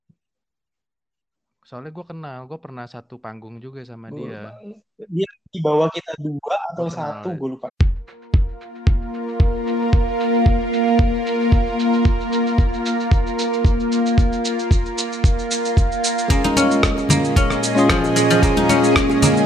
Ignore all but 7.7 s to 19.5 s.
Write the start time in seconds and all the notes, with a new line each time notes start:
7.80 A#3 F4 A#4, kick, shaker
7.95 shaker
8.08 shaker
8.22 shaker
8.34 kick, shaker
8.49 shaker
8.61 shaker
8.75 shaker
8.87 kick, shaker
9.02 shaker
9.14 shaker
9.28 shaker
9.40 kick, shaker
9.55 shaker
9.67 shaker
9.81 shaker
9.93 kick, shaker
10.08 shaker
10.20 shaker
10.34 shaker
10.46 kick, shaker
10.61 shaker
10.73 shaker
10.87 shaker
10.99 kick, shaker
11.14 shaker
11.26 shaker
11.41 shaker
11.52 kick, shaker
11.67 shaker
11.79 shaker
11.94 shaker
12.05 kick, shaker
12.20 shaker
12.32 shaker
12.47 shaker
12.58 kick, shaker
12.73 shaker
12.86 shaker
13.00 shaker
13.11 kick, shaker
13.27 shaker
13.39 shaker
13.53 shaker
13.65 kick, shaker
13.80 shaker
13.92 shaker
14.06 shaker
14.18 kick, shaker
14.33 shaker
14.45 shaker
14.59 shaker
14.71 kick, shaker
14.86 shaker
14.98 shaker
15.12 shaker
15.24 kick, shaker
15.39 shaker
15.51 shaker
15.65 shaker
15.77 kick, shaker
15.92 shaker
16.04 shaker
16.18 shaker
16.28 A#2 G#3 A#3 C#4 F4 G#4 D#5, kick, shaker
16.44 D#4, high conga, shaker
16.57 C#4, high conga, shaker
16.71 shaker
16.83 kick, cross-stick, shaker
16.98 high bongo, shaker
17.09 A#3, high conga, low conga, shaker
17.24 shaker
17.36 C#4, kick, shaker
17.50 cross-stick, shaker
17.63 high bongo, shaker
17.75 G#3 C#4 F4, shaker
17.79 G#4
17.90 F3, kick, cross-stick, shaker
18.04 high bongo, shaker
18.16 G#3, shaker
18.30 F3, shaker
18.40 G#3 A#3 C#4 F4, kick, shaker
18.44 G#4
18.57 D#4, high conga, shaker
18.69 C#4, high conga, shaker
18.84 shaker
18.96 kick, cross-stick, shaker
19.10 high bongo, shaker
19.22 A#3, high conga, low conga, shaker
19.37 shaker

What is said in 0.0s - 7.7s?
Soalnya gue kenal, gue pernah satu panggung juga sama gue dia. lupa. Dia di bawah kita dua atau Gua satu gue lupa.